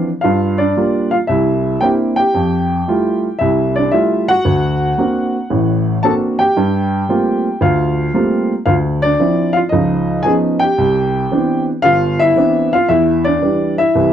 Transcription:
0.21 G2 F4 F5
0.58 D4 D5
0.76 G3 A#3 F4
1.11 F4 F5
1.27 C2 E4 E5
1.81 A#3 C4 D4 E4 G4 G5
2.16 G4 G5
2.34 F2
2.88 G3 A3 E4 F4
3.39 C2 E4 E5
3.76 D4 D5
3.92 G3 A3 E4 F4 E5
4.29 F#4 F#5
4.45 D2
4.98 A#3 C4 D4 F#4
5.50 A1 A2
6.03 A#3 C4 D4 F#4 A4 A5
6.39 G4 G5
6.57 G2
7.09 G3 A3 A#3 C4 F4
7.61 D2 F4 F5
8.14 G3 A3 A#3 C4 F4
8.66 D2 F4 F5
9.02 D4 D5
9.19 F3 C4 D4 E4
9.53 F4 F5
9.69 C#2 F3 D#4 D#5
10.23 F3 B3 C#4 D#4 G#4 G#5
10.60 G4 G5
10.78 C2
11.31 E3 B3 C4 D4
11.82 G1 F4 F5
12.20 E4 E5
12.36 E3 B3 C4 D4
12.73 F4 F5
12.89 E2 E4 E5
13.24 D4 D5
13.42 E3 G3 D4
13.78 E4 E5
13.95 C2 E3

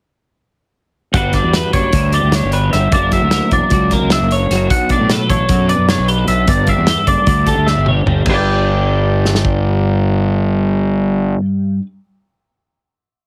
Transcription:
1.14 G1 G2 G3 D4 F#4 B4 F#5, kick, closed hi-hat
1.33 D4 D5, kick, snare, closed hi-hat
1.44 E2
1.53 B4, snare, closed hi-hat
1.73 F#1 D4 C#5, kick, closed hi-hat
1.93 D2 D3, kick, closed hi-hat
2.13 G3 D5, closed hi-hat
2.23 D2
2.32 D4 C#5, snare, closed hi-hat
2.43 G1
2.52 B4 C#5, closed hi-hat
2.73 G1 G2 E5, snare, closed hi-hat
2.92 F#1 F#3 A#3 D4 D5, kick, closed hi-hat
2.97 E4 A#4
3.12 D4 E5, kick, snare, closed hi-hat
3.22 D2
3.31 A#4, snare, closed hi-hat
3.51 E1 D4 D5, kick, closed hi-hat
3.70 C#2 F#3 D5, kick, snare, closed hi-hat
3.91 A#3 A#4, kick, snare, closed hi-hat
4.01 C#2
4.10 D4 E5, snare, closed hi-hat
4.20 F#1
4.31 C#5, closed hi-hat
4.50 F#1 F#3, snare, closed hi-hat
4.70 B1 B2 F#5, kick, closed hi-hat
4.89 D4 D5, kick, closed hi-hat
4.99 A2
5.10 A4 B4, snare, closed hi-hat
5.30 A1 D4 C#5, kick, closed hi-hat
5.49 F#2 F#3, kick, closed hi-hat
5.69 B3 D5, closed hi-hat
5.78 F#2
5.89 D4 C#5, snare, closed hi-hat
5.98 B1
6.08 G4 B4, closed hi-hat
6.18 A4
6.28 B1 B2 E5, closed hi-hat
6.47 G1 G2 D5, kick, closed hi-hat
6.67 D4 E5, kick, closed hi-hat
6.77 E2
6.87 G4, snare, closed hi-hat
6.98 A4
7.07 F#1 D4 D5, kick, closed hi-hat
7.27 D2 D3 D5, kick, closed hi-hat
7.47 G3 A4, kick, snare, closed hi-hat
7.57 D2
7.66 D4 E5, snare
7.77 G1
7.86 C#5, mid tom
8.06 G1 G2, floor tom
8.26 G1 G2 B4, kick, crash
8.30 G3 D4 D5
8.36 B4 G5
9.25 snare
9.35 snare
9.45 kick

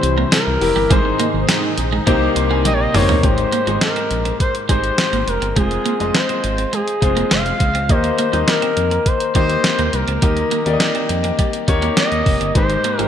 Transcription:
Already playing: C3 E3 G3 E4 G4 C5
0.03 C2, muted clean electric guitar stroke, closed hi-hat
0.18 A#3
0.32 C4 A#4, snare, closed hi-hat, tambourine
0.47 C2, muted clean electric guitar stroke
0.61 F1 E4 G4 A#4, open hi-hat
0.76 G1 G3
0.90 G#1 G#2 D#3 G#3 D#4 G#4 C5, kick, closed hi-hat
1.05 D#4 G4 A#4, muted clean electric guitar stroke
1.20 A#3, closed hi-hat
1.34 G#1 D#4 G#4 C5
1.49 C4 D#4 G#4, snare, closed hi-hat, tambourine
1.63 muted clean electric guitar stroke
1.78 A#1, closed hi-hat
1.92 G#3
2.06 C2 C3 G3 A#3 C4 D#4 G4 C5, kick, closed hi-hat
2.36 C2 C6, muted clean electric guitar stroke, closed hi-hat
2.51 A#3 G#5
2.65 A#1 G3 D#5 G5, closed hi-hat, high tom
2.73 C#5
2.80 D#5
2.94 G1 A#3 C4 D#4 G4 C5 C#5 D#5, muted clean electric guitar stroke, mid tom, open hi-hat
3.09 A#3, floor tom
3.17 C#5
3.23 G#1 G#2 G#3 D#4 G4 C5, kick, closed hi-hat
3.38 muted clean electric guitar stroke, closed hi-hat
3.52 A#3, closed hi-hat
3.67 G#1 G#3 D#4 G4 C5, closed hi-hat
3.81 A#4, snare, closed hi-hat
3.96 C4, closed hi-hat
4.11 A#1, muted clean electric guitar stroke, closed hi-hat
4.25 C4, closed hi-hat
4.40 C5, kick, closed hi-hat
4.55 closed hi-hat
4.69 G#1 G#3 D#4 G4 C5, kick, closed hi-hat
4.84 closed hi-hat
4.98 snare, closed hi-hat
5.13 G#1 A#3, closed hi-hat
5.28 F1 A#4, muted clean electric guitar stroke, closed hi-hat
5.42 G1 C4, closed hi-hat
5.56 F1 G#3 C4 F4 G#4 C5, kick, closed hi-hat
5.71 muted clean electric guitar stroke, closed hi-hat
5.86 A#3, closed hi-hat
6.00 F1 G#3 C4 F4 D#5, closed hi-hat
6.15 C5, snare, closed hi-hat
6.29 C4, closed hi-hat
6.44 G#1, muted clean electric guitar stroke, closed hi-hat
6.58 C4, closed hi-hat
6.73 G#3 G#4, closed hi-hat
6.88 closed hi-hat
7.01 F1 G#3 C4 F4 C5, muted clean electric guitar stroke, kick, closed hi-hat
7.17 A#3, closed hi-hat
7.31 F1 G#3 F5, snare, closed hi-hat
7.46 closed hi-hat
7.60 C#2, muted clean electric guitar stroke, kick, closed hi-hat
7.75 C4, closed hi-hat
7.89 D#2 D#3 A#3 D#4 G4 C5 D#5, kick, closed hi-hat
8.04 muted clean electric guitar stroke, closed hi-hat
8.18 A#3, closed hi-hat
8.33 D#2 G3 A#3 D#4 G4 D#5, closed hi-hat
8.48 A#4, snare, closed hi-hat
8.62 C4, closed hi-hat
8.77 F2, muted clean electric guitar stroke, closed hi-hat
8.91 C4, closed hi-hat
9.06 C5, kick, closed hi-hat
9.20 closed hi-hat
9.35 D#2 G3 A#3 D#4 G4 C5 D#5, kick, closed hi-hat
9.50 closed hi-hat
9.64 snare, closed hi-hat
9.79 D#2 A#3, closed hi-hat
9.93 C2 A#4, muted clean electric guitar stroke, closed hi-hat
10.08 C#2 C4, closed hi-hat
10.22 D#2 D#3 G3 A#3 D#4 G4 D#5, kick, closed hi-hat
10.37 muted clean electric guitar stroke, closed hi-hat
10.51 A#3, closed hi-hat
10.66 D#2 A#3 D#4 G4 D5, closed hi-hat
10.73 D#5
10.80 snare, closed hi-hat
10.95 C4, closed hi-hat
11.09 F2, muted clean electric guitar stroke, closed hi-hat
11.24 C4, closed hi-hat
11.39 G3, kick, closed hi-hat
11.53 closed hi-hat
11.67 D#2 A#3 D#4 G4 C#5, muted clean electric guitar stroke, kick, closed hi-hat
11.82 A#3, closed hi-hat
11.97 G3 D#5, snare, closed hi-hat
12.12 D#2, closed hi-hat
12.26 F1, muted clean electric guitar stroke, kick, open hi-hat
12.41 G1 C4, closed hi-hat
12.55 G#1 G#2 G#3 D#4 G4 C5, kick, closed hi-hat
12.70 muted clean electric guitar stroke, closed hi-hat
12.84 A#3, closed hi-hat
12.98 G#1 G#3 D#4 G4 A#4 C5, closed hi-hat

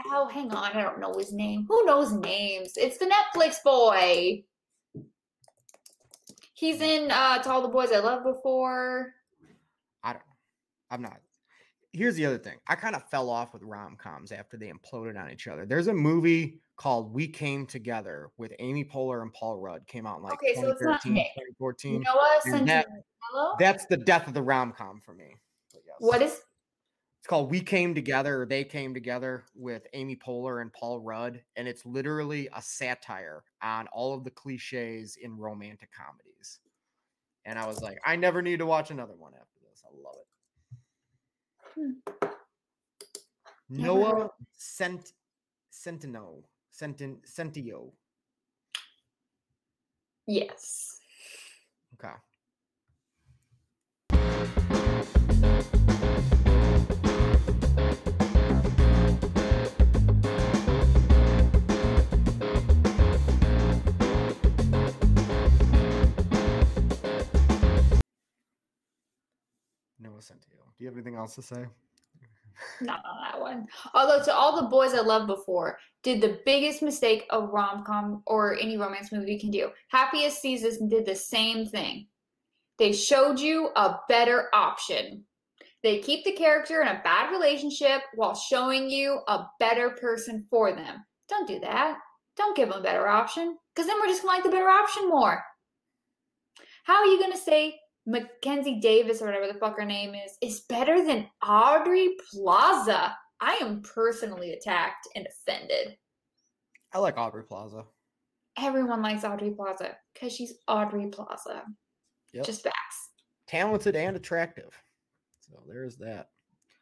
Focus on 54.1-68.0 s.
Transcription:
54.13 A#1 C#4 G#4 C5, kick, crash
54.29 snare, closed hi-hat
54.45 closed hi-hat
54.57 F2, muted overdriven electric guitar stroke, closed hi-hat
54.70 C#4 G#4 C5, muted upright bass stroke, snare, closed hi-hat
54.86 A#2
55.00 muted overdriven electric guitar stroke, open hi-hat
55.15 A#1, muted overdriven electric guitar stroke, kick, closed hi-hat
55.29 F1, muted overdriven electric guitar stroke, closed hi-hat
55.43 C#4 G#4 C5, closed hi-hat
55.59 muted overdriven electric guitar stroke, closed hi-hat
55.74 G#1, muted overdriven electric guitar stroke, closed hi-hat
55.88 muted overdriven electric guitar stroke, snare, closed hi-hat
56.02 A#1 C#4 G#4 C5
56.17 C2, muted overdriven electric guitar stroke, open hi-hat
56.32 B1, muted overdriven electric guitar stroke, kick, snare, closed hi-hat
56.46 A#1 C4 G4 B4, kick, closed hi-hat
56.57 C#4 G#4 C5
56.61 snare, closed hi-hat
56.76 kick, closed hi-hat
56.90 F2, muted overdriven electric guitar stroke, closed hi-hat
57.04 C#4 G#4 C5, muted upright bass stroke, snare, closed hi-hat
57.19 A#2, closed hi-hat
57.33 muted overdriven electric guitar stroke, kick, open hi-hat
57.47 A#1, muted overdriven electric guitar stroke, closed hi-hat
57.61 C#2, muted overdriven electric guitar stroke, closed hi-hat
57.78 C#4 G#4 C5
57.91 muted overdriven electric guitar stroke, closed hi-hat
58.06 F2, muted overdriven electric guitar stroke, closed hi-hat
58.20 muted overdriven electric guitar stroke, snare, closed hi-hat
58.35 A#1 C#4 G#4 C5, kick
58.49 C2, muted overdriven electric guitar stroke, open hi-hat
58.64 B1, muted overdriven electric guitar stroke, snare, closed hi-hat
58.78 A#1 C#4 G#4 C5, kick, closed hi-hat
58.93 snare, closed hi-hat
59.07 closed hi-hat
59.22 F2, muted overdriven electric guitar stroke, closed hi-hat
59.36 C#4 G#4 C5, muted upright bass stroke, snare, closed hi-hat
59.51 A#2
59.65 muted overdriven electric guitar stroke, closed hi-hat
59.79 A#1, muted overdriven electric guitar stroke, kick, closed hi-hat
59.94 G#1, muted overdriven electric guitar stroke, closed hi-hat
60.09 muted overdriven electric guitar stroke
60.23 C#4 G#4 C5, closed hi-hat
60.38 A#1 C#4 G#4 C5, snare, closed hi-hat
60.53 muted overdriven electric guitar stroke, snare, closed hi-hat
60.68 C#2 C#4 G#4 C5
60.81 C2, muted overdriven electric guitar stroke, open hi-hat
60.95 B1, muted overdriven electric guitar stroke, kick, snare, closed hi-hat
61.10 A#1 C#4 G#4 C5, kick, closed hi-hat
61.25 snare
61.39 kick, closed hi-hat
61.54 F2, muted overdriven electric guitar stroke, kick, closed hi-hat
61.69 C#4 G#4 C5, muted upright bass stroke, snare, closed hi-hat
61.83 A#2, closed hi-hat
61.97 muted overdriven electric guitar stroke, kick, closed hi-hat
62.11 A#1, muted overdriven electric guitar stroke, closed hi-hat
62.26 A#2, muted overdriven electric guitar stroke, closed hi-hat
62.41 C#4 G#4 C5
62.55 A#2, muted overdriven electric guitar stroke, closed hi-hat
62.69 D#2, muted overdriven electric guitar stroke, closed hi-hat
62.85 muted overdriven electric guitar stroke, snare, closed hi-hat
62.98 F2 C#4 G#4 C5, kick, closed hi-hat
63.12 C#2, muted overdriven electric guitar stroke, open hi-hat
63.27 B1, muted overdriven electric guitar stroke, snare, closed hi-hat
63.42 A#1 C#4 G#4 C5, kick, closed hi-hat
63.58 snare
63.72 closed hi-hat
63.85 F2, muted overdriven electric guitar stroke, closed hi-hat
64.00 C4 G4 B4, muted upright bass stroke, snare, closed hi-hat
64.11 A#2 C#4 G#4 C5
64.29 muted overdriven electric guitar stroke, closed hi-hat
64.43 A#1, muted overdriven electric guitar stroke, kick, closed hi-hat
64.58 F1, muted overdriven electric guitar stroke, closed hi-hat
64.73 C#4 G#4 C5, closed hi-hat
64.87 muted overdriven electric guitar stroke, closed hi-hat
65.01 G#1, muted overdriven electric guitar stroke, closed hi-hat
65.16 muted overdriven electric guitar stroke, snare, closed hi-hat
65.30 A#1 C#4 G#4 C5, closed hi-hat
65.45 C2, muted overdriven electric guitar stroke, open hi-hat
65.60 B1, muted overdriven electric guitar stroke, kick, snare, closed hi-hat
65.73 A#1 C#4 G#4 C5, kick, closed hi-hat
65.90 snare
66.03 kick, closed hi-hat
66.18 F2, muted overdriven electric guitar stroke, closed hi-hat
66.32 C#4 G#4 C5, muted upright bass stroke, snare, closed hi-hat
66.47 A#2
66.61 muted overdriven electric guitar stroke, kick, open hi-hat
66.76 A#1, muted overdriven electric guitar stroke, closed hi-hat
66.90 muted overdriven electric guitar stroke, closed hi-hat
67.04 C#4 G#4 C5, closed hi-hat
67.19 muted overdriven electric guitar stroke, muted upright bass stroke, closed hi-hat
67.34 C#2, muted overdriven electric guitar stroke, snare, closed hi-hat
67.49 muted overdriven electric guitar stroke, snare, closed hi-hat
67.63 F2 C#4 G#4 C5, kick
67.77 C2, muted overdriven electric guitar stroke, open hi-hat
67.91 B1, muted overdriven electric guitar stroke, snare, closed hi-hat

